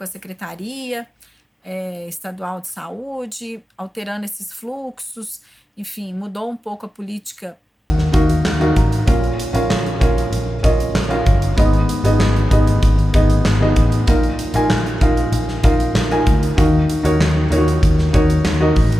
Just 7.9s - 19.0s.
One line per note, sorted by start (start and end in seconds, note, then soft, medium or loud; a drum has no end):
7.90 8.08 D#2 medium
7.90 9.09 D#3 medium
7.90 8.12 D#4 medium
7.90 8.13 F#4 medium
7.90 8.14 A#4 medium
7.90 8.14 F5 medium
7.90 8.08 F#5 medium
7.98 snare soft
8.12 8.40 D#2 medium
8.12 8.53 D#4 medium
8.12 8.53 F#4 medium
8.12 8.54 A#4 medium
8.12 8.44 F5 medium
8.12 kick medium
8.12 closed hi-hat medium
8.29 closed hi-hat soft
8.45 8.71 D#2 medium
8.45 8.60 F5 medium
8.45 snare medium
8.45 clap medium
8.60 9.00 D#4 medium
8.60 9.00 F#4 medium
8.60 9.01 A#4 medium
8.60 9.01 F5 medium
8.60 closed hi-hat soft
8.76 9.02 A1 medium
8.76 9.06 A#5 medium
8.76 kick medium
8.76 closed hi-hat medium
8.92 closed hi-hat soft
9.07 9.33 A#1 medium
9.07 9.98 A#2 medium
9.07 9.47 C#4 medium
9.07 9.47 F4 medium
9.07 9.48 A#4 medium
9.07 9.48 F5 medium
9.07 kick loud
9.07 closed hi-hat medium
9.24 closed hi-hat soft
9.40 closed hi-hat medium
9.53 9.67 A#1 medium
9.53 9.94 C#4 medium
9.53 9.94 F4 medium
9.53 9.94 A#4 medium
9.53 9.95 F5 medium
9.53 closed hi-hat medium
9.70 9.96 A#1 medium
9.70 snare loud
9.70 clap medium
9.86 closed hi-hat soft
10.00 10.27 A#1 medium
10.00 10.54 C#4 medium
10.00 10.54 F4 medium
10.00 10.55 A#4 medium
10.00 10.55 F5 medium
10.00 kick medium
10.00 closed hi-hat medium
10.18 closed hi-hat soft
10.32 10.58 A#1 medium
10.32 closed hi-hat medium
10.63 10.89 A#1 medium
10.63 11.03 C#4 medium
10.63 11.03 F4 medium
10.63 11.04 A#4 medium
10.63 11.04 D#5 medium
10.63 kick medium
10.63 closed hi-hat medium
10.80 closed hi-hat medium
10.95 11.21 A#1 medium
10.95 snare loud
10.95 clap medium
11.09 11.50 C#4 medium
11.09 11.50 F4 medium
11.09 11.50 A#4 medium
11.09 11.51 F5 medium
11.09 closed hi-hat soft
11.26 11.52 G1 medium
11.26 kick medium
11.26 closed hi-hat medium
11.42 closed hi-hat medium
11.56 11.83 G#1 medium
11.56 12.47 G#2 medium
11.56 11.97 B3 medium
11.56 11.97 D#4 medium
11.56 11.98 G#4 medium
11.56 11.98 D#5 medium
11.56 kick medium
11.56 closed hi-hat medium
11.73 closed hi-hat soft
11.89 closed hi-hat medium
12.04 12.17 G#1 medium
12.04 12.44 B3 medium
12.04 12.44 D#4 medium
12.04 12.45 G#4 medium
12.04 12.45 D#5 medium
12.04 closed hi-hat medium
12.19 12.45 G#1 medium
12.19 snare loud
12.19 clap medium
12.36 closed hi-hat soft
12.51 12.77 G#1 medium
12.51 13.04 B3 medium
12.51 13.05 D#4 medium
12.51 13.05 G#4 medium
12.51 13.05 D#5 medium
12.51 kick medium
12.51 closed hi-hat medium
12.67 closed hi-hat medium
12.83 13.08 G#1 medium
12.83 kick medium
12.83 closed hi-hat medium
12.99 closed hi-hat soft
13.14 13.39 G#1 medium
13.14 13.54 B3 medium
13.14 13.54 D#4 medium
13.14 13.54 G#4 medium
13.14 13.54 D#5 medium
13.14 kick medium
13.14 closed hi-hat medium
13.30 closed hi-hat soft
13.45 13.71 G#1 medium
13.45 snare loud
13.45 clap medium
13.60 14.00 B3 medium
13.60 14.01 D#4 medium
13.60 14.01 G#4 medium
13.60 14.01 D#5 medium
13.76 14.02 A1 medium
13.76 kick medium
13.76 closed hi-hat medium
13.92 closed hi-hat soft
14.07 14.33 A#1 medium
14.07 14.98 A#2 medium
14.07 14.47 D#4 medium
14.07 14.47 F4 medium
14.07 14.48 A#4 medium
14.07 14.48 F5 medium
14.07 kick loud
14.07 closed hi-hat medium
14.23 closed hi-hat soft
14.39 closed hi-hat medium
14.54 14.67 A#1 medium
14.54 14.94 D#4 medium
14.54 14.94 F4 medium
14.54 14.95 A#4 medium
14.54 14.95 G#5 medium
14.54 closed hi-hat medium
14.70 14.96 A#1 medium
14.70 snare loud
14.70 clap medium
14.86 closed hi-hat soft
15.01 15.27 A#1 medium
15.01 15.54 D#4 medium
15.01 15.55 F4 medium
15.01 15.55 A#4 medium
15.01 15.55 F5 medium
15.01 kick medium
15.01 closed hi-hat medium
15.17 closed hi-hat soft
15.32 15.58 A#1 medium
15.32 closed hi-hat medium
15.48 snare soft
15.63 15.90 A#1 medium
15.63 16.03 D#4 medium
15.63 16.04 F4 medium
15.63 16.04 A#4 medium
15.63 16.04 F5 medium
15.63 kick medium
15.63 closed hi-hat medium
15.80 closed hi-hat medium
15.95 16.21 A#1 medium
15.95 snare loud
15.95 clap medium
16.10 16.50 D#4 medium
16.10 16.51 F4 medium
16.10 16.51 A#4 medium
16.10 16.51 G#5 medium
16.10 closed hi-hat soft
16.27 16.52 D2 medium
16.27 kick medium
16.27 closed hi-hat medium
16.43 closed hi-hat medium
16.57 16.83 D#2 loud
16.57 17.47 D#3 medium
16.57 16.97 D#4 medium
16.57 16.97 F#4 medium
16.57 16.98 A#4 medium
16.57 16.98 F5 medium
16.57 kick loud
16.57 closed hi-hat medium
16.90 closed hi-hat medium
17.03 17.17 D#2 medium
17.03 17.44 D#4 medium
17.03 17.44 F#4 medium
17.03 17.44 A#4 medium
17.03 17.45 C#5 medium
17.03 closed hi-hat medium
17.20 17.46 D#2 medium
17.20 snare medium
17.20 clap medium
17.50 17.77 D#2 medium
17.50 18.04 D#4 medium
17.50 17.58 F4 medium
17.50 18.05 A#4 medium
17.50 18.05 C#5 medium
17.50 closed hi-hat medium
17.58 18.08 F#4 medium
17.68 closed hi-hat soft
17.83 18.09 D#2 medium
17.83 kick medium
17.83 closed hi-hat medium
17.99 snare soft
18.13 18.39 D#2 medium
18.13 18.53 D#4 medium
18.13 18.54 F#4 medium
18.13 18.54 A#4 medium
18.13 18.54 C#5 medium
18.13 kick medium
18.13 closed hi-hat medium
18.30 closed hi-hat medium
18.45 18.71 D#2 loud
18.45 snare loud
18.45 clap medium
18.60 18.99 D#4 medium
18.60 18.99 F#4 medium
18.60 18.99 A#4 medium
18.60 18.99 D#5 medium
18.76 18.99 A1 medium
18.76 kick medium
18.76 open hi-hat medium
18.92 closed hi-hat soft